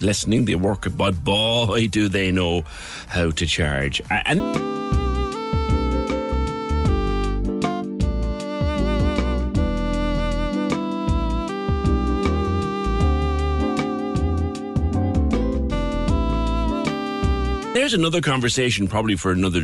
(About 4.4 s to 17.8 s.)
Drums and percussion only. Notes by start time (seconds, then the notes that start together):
4.54 cross-stick, closed hi-hat, muted conga, high conga
4.75 closed hi-hat, muted conga
4.92 kick, closed hi-hat, high conga, low conga
5.13 closed hi-hat, low conga
5.31 closed hi-hat, muted conga
5.53 kick
5.68 kick, closed hi-hat, high conga
5.91 closed hi-hat
6.07 cross-stick, closed hi-hat, muted conga
6.29 cross-stick, closed hi-hat, muted conga
6.47 closed hi-hat, high conga, low conga
6.69 closed hi-hat
6.85 kick, closed hi-hat
7.06 cross-stick, closed hi-hat, high conga
7.24 closed hi-hat
7.45 closed hi-hat
7.62 cross-stick, closed hi-hat, muted conga, high conga
7.82 closed hi-hat, muted conga
8.00 kick, closed hi-hat, high conga, low conga
8.21 closed hi-hat, low conga
8.39 closed hi-hat, muted conga
8.61 kick, muted conga
8.77 closed hi-hat, high conga
8.99 kick, closed hi-hat
9.16 cross-stick, closed hi-hat
9.38 cross-stick, closed hi-hat
9.54 kick, closed hi-hat, high conga, low conga
9.77 closed hi-hat
9.91 closed hi-hat, muted conga
10.14 cross-stick, closed hi-hat, high conga
10.31 closed hi-hat
10.53 closed hi-hat
10.70 cross-stick, closed hi-hat, muted conga, high conga
10.90 closed hi-hat, muted conga
11.07 kick, closed hi-hat, high conga, low conga
11.30 closed hi-hat, low conga
11.47 closed hi-hat, muted conga
11.68 kick, muted conga
11.84 kick, closed hi-hat, high conga
12.07 closed hi-hat
12.23 cross-stick, closed hi-hat
12.45 cross-stick, closed hi-hat
12.62 closed hi-hat, high conga, low conga
12.84 closed hi-hat
12.99 kick, closed hi-hat, muted conga
13.22 closed hi-hat, muted conga, high conga
13.39 closed hi-hat
13.60 closed hi-hat
13.77 cross-stick, closed hi-hat, muted conga, high conga
13.99 closed hi-hat
14.15 kick, closed hi-hat, high conga, low conga
14.37 closed hi-hat, low conga
14.55 closed hi-hat, muted conga
14.76 kick, closed hi-hat, muted conga
14.93 closed hi-hat, high conga
15.14 kick, closed hi-hat
15.31 cross-stick, closed hi-hat, muted conga
15.52 cross-stick, closed hi-hat, muted conga
15.70 open hi-hat, high conga, low conga
15.92 closed hi-hat
16.06 kick, closed hi-hat, muted conga
16.29 cross-stick, closed hi-hat, muted conga, high conga
16.47 closed hi-hat
16.68 closed hi-hat
16.85 cross-stick, closed hi-hat, muted conga, high conga
17.06 closed hi-hat
17.23 kick, closed hi-hat, high conga, low conga
17.44 closed hi-hat, low conga
17.62 closed hi-hat, muted conga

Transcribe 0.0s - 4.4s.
lessening the work, but boy, do they know how to charge. And